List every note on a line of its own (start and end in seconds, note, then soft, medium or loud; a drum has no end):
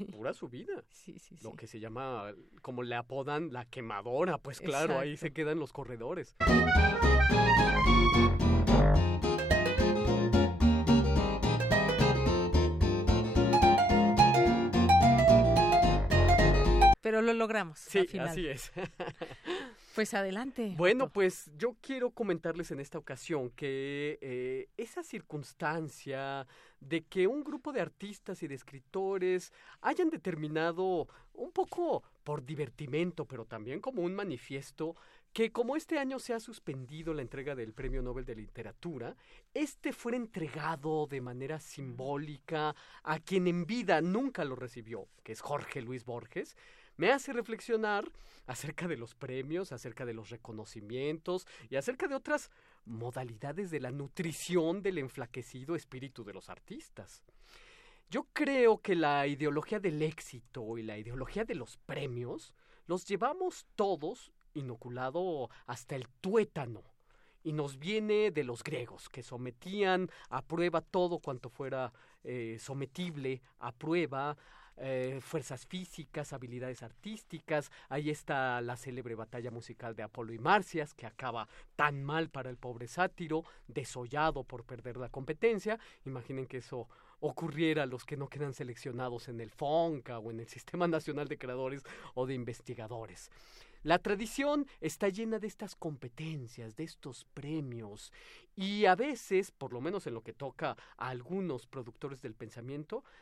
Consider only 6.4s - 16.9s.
6.47 6.74 E2 loud
6.47 6.58 C#3 medium
6.47 6.58 E3 loud
6.47 6.58 A#3 medium
6.47 6.59 C#4 loud
6.47 6.59 F#4 loud
6.47 6.64 D#5 medium
6.66 6.76 F#5 medium
6.75 6.90 D#2 medium
6.75 6.94 D#3 medium
6.75 6.94 G3 medium
6.75 6.94 C4 medium
6.75 6.94 D#4 medium
6.75 6.94 G#4 medium
6.75 6.92 G5 loud
6.90 7.04 A#4 medium
6.90 muted upright bass stroke soft
7.02 7.29 C2 medium
7.02 7.13 D#3 medium
7.02 7.13 G3 medium
7.02 7.13 C4 loud
7.02 7.13 D#4 loud
7.02 7.14 G#4 loud
7.02 7.18 D#5 medium
7.19 7.30 G5 loud
7.29 7.56 A#1 medium
7.29 7.49 D#3 medium
7.29 7.49 G3 medium
7.29 7.49 C4 medium
7.29 7.49 D#4 medium
7.29 7.49 G#4 medium
7.29 7.46 G#5 medium
7.46 7.57 A#5 loud
7.57 7.84 G#1 loud
7.57 7.68 D#3 medium
7.57 7.68 G3 medium
7.57 7.68 C4 loud
7.57 7.68 D#4 loud
7.57 7.69 G#4 loud
7.57 7.67 G#5 loud
7.66 7.75 G5 medium
7.75 7.85 C6 loud
7.84 8.11 G1 medium
7.84 8.04 C#3 medium
7.84 8.04 F3 medium
7.84 8.04 A#3 medium
7.84 8.05 F4 medium
7.84 8.04 G4 medium
7.84 8.26 C#6 medium
8.12 8.39 F1 medium
8.12 8.23 C#3 medium
8.12 8.24 F3 medium
8.12 8.24 A#3 loud
8.12 8.24 F4 medium
8.12 8.24 G4 loud
8.39 8.66 E1 medium
8.39 8.59 C3 medium
8.39 8.59 G3 medium
8.39 8.59 A#3 medium
8.39 8.59 E4 medium
8.39 8.59 G4 medium
8.67 8.93 G1 loud
8.67 8.78 C3 medium
8.67 8.78 G3 medium
8.67 8.78 A#3 loud
8.67 8.79 E4 medium
8.67 8.78 G4 loud
8.94 9.21 F2 medium
8.94 9.14 F3 medium
8.94 9.14 C4 medium
8.94 9.14 D#4 medium
8.94 9.14 G#4 medium
9.22 9.49 D#2 medium
9.22 9.33 F3 medium
9.22 9.33 C4 medium
9.22 9.34 D#4 medium
9.22 9.34 G#4 medium
9.38 9.50 C5 medium
9.50 9.77 G2 medium
9.50 9.69 F3 medium
9.50 9.69 C4 medium
9.50 9.70 D#4 medium
9.50 9.70 G#4 medium
9.50 9.66 D#5 loud
9.66 9.78 B4 medium
9.78 10.04 G#2 loud
9.78 9.89 F3 medium
9.78 9.89 C4 medium
9.78 9.89 D#4 loud
9.78 9.89 G#4 medium
9.78 10.21 C5 medium
9.95 10.06 C4 soft
9.95 10.06 D#4 medium
9.95 10.06 G#4 medium
10.05 10.32 A#2 medium
10.05 10.25 F3 medium
10.05 10.25 G#3 medium
10.05 10.25 C#4 medium
10.05 10.25 F4 medium
10.05 10.25 A#4 medium
10.32 10.59 F2 medium
10.32 10.43 F3 medium
10.32 10.43 G#3 medium
10.32 10.44 C#4 loud
10.32 10.44 F4 medium
10.32 10.44 A#4 loud
10.60 10.86 D#2 medium
10.60 10.79 D#3 medium
10.60 10.79 A#3 medium
10.60 10.80 C#4 medium
10.60 10.80 G4 medium
10.60 10.80 A#4 medium
10.87 11.14 C#2 loud
10.87 10.98 D#3 medium
10.87 10.98 A#3 medium
10.87 10.98 C#4 medium
10.87 10.98 G4 loud
10.87 10.99 A#4 loud
11.04 11.16 C#4 medium
11.04 11.15 G4 medium
11.04 11.15 A#4 medium
11.15 11.42 G#1 medium
11.15 11.34 D#3 medium
11.15 11.34 G3 medium
11.15 11.34 C4 medium
11.15 11.35 D#4 medium
11.15 11.35 G#4 medium
11.43 11.69 A#1 medium
11.43 11.53 D#3 medium
11.43 11.53 G3 medium
11.43 11.53 C4 medium
11.43 11.54 D#4 loud
11.43 11.54 G#4 loud
11.60 11.71 C5 medium
11.70 11.97 G#1 medium
11.70 11.89 D#3 medium
11.70 11.89 G3 medium
11.70 11.90 C4 medium
11.70 11.90 D#4 medium
11.70 11.90 G#4 medium
11.70 11.87 D#5 loud
11.89 11.99 B4 medium
11.98 12.25 C2 loud
11.98 12.09 D#3 medium
11.98 12.09 G3 medium
11.98 12.09 C4 medium
11.98 12.10 D#4 medium
11.98 12.10 G#4 loud
11.98 12.40 C5 medium
12.15 12.25 C4 soft
12.15 12.25 D#4 medium
12.15 12.25 G#4 medium
12.26 12.52 F2 medium
12.26 12.44 F3 medium
12.26 12.44 C4 medium
12.26 12.45 D#4 medium
12.26 12.45 A4 medium
12.53 12.79 D#2 medium
12.53 12.64 F3 medium
12.53 12.64 C4 medium
12.53 12.64 D#4 medium
12.53 12.64 A4 loud
12.81 13.07 G2 medium
12.81 12.99 F3 medium
12.81 13.00 C4 medium
12.81 13.00 D#4 medium
12.81 13.00 A4 medium
13.07 13.35 A2 medium
13.07 13.18 F3 medium
13.07 13.18 C4 medium
13.07 13.19 D#4 loud
13.07 13.19 A4 medium
13.24 13.36 C4 soft
13.24 13.35 D#4 medium
13.24 13.35 A4 medium
13.35 13.61 A#2 medium
13.35 13.54 F3 medium
13.35 13.54 G#3 medium
13.35 13.55 C#4 medium
13.35 13.55 F4 medium
13.35 13.55 A#4 medium
13.53 13.62 G#5 loud
13.62 13.89 G2 medium
13.62 13.73 F3 medium
13.62 13.73 G#3 medium
13.62 13.73 C#4 medium
13.62 13.73 F4 medium
13.62 13.73 A#4 medium
13.62 13.77 G5 medium
13.78 14.15 F5 medium
13.89 14.17 G#2 medium
13.89 14.09 F3 medium
13.89 14.09 G#3 medium
13.89 14.09 C#4 medium
13.89 14.09 F4 medium
13.89 14.09 A#4 medium
14.17 14.44 C3 loud
14.17 14.28 F3 medium
14.17 14.28 G#3 medium
14.17 14.28 C#4 medium
14.17 14.28 F4 loud
14.17 14.29 A#4 loud
14.17 14.34 G#5 loud
14.34 14.46 C#4 soft
14.34 14.46 F4 medium
14.34 14.45 A#4 medium
14.34 14.60 F5 loud
14.45 14.72 G2 medium
14.45 14.65 C#3 medium
14.45 14.65 F3 medium
14.45 14.65 A#3 medium
14.45 14.65 F4 medium
14.45 14.65 G4 medium
14.73 15.00 F2 medium
14.73 14.84 C#3 medium
14.73 14.83 F3 medium
14.73 14.84 A#3 loud
14.73 14.84 F4 medium
14.73 14.84 G4 loud
14.89 15.00 G5 loud
15.00 15.27 C2 medium
15.00 15.19 C3 medium
15.00 15.20 G3 medium
15.00 15.20 A#3 medium
15.00 15.20 E4 medium
15.00 15.20 G4 medium
15.00 15.17 F5 loud
15.18 15.54 E5 loud
15.28 15.55 A#1 loud
15.28 15.39 C3 medium
15.28 15.39 G3 loud
15.28 15.39 A#3 medium
15.28 15.40 E4 loud
15.28 15.40 G4 loud
15.44 15.55 A#3 soft
15.44 15.56 E4 medium
15.44 15.55 G4 medium
15.56 15.83 G#1 medium
15.56 15.74 F3 medium
15.56 15.75 C4 medium
15.56 15.75 D#4 medium
15.56 15.75 G#4 medium
15.56 15.72 G#5 loud
15.72 15.98 F5 medium
15.82 16.09 G1 medium
15.82 15.93 F3 medium
15.82 15.94 C4 loud
15.82 15.94 D#4 medium
15.82 15.94 G#4 loud
16.10 16.37 F1 medium
16.10 16.29 F3 medium
16.10 16.29 C4 medium
16.10 16.30 D#4 medium
16.10 16.30 G#4 medium
16.10 16.27 D#5 medium
16.28 16.38 F5 loud
16.38 16.65 G1 loud
16.38 16.49 F3 loud
16.38 16.49 C4 medium
16.38 16.49 D#4 loud
16.38 16.49 G#4 loud
16.38 16.82 D#5 medium
16.54 16.63 C4 soft
16.54 16.64 D#4 medium
16.54 16.64 G#4 medium
16.64 16.92 G#1 medium
16.64 16.84 F3 medium
16.64 16.84 C4 medium
16.64 16.84 D#4 medium
16.64 16.85 G#4 medium
16.81 16.93 G5 loud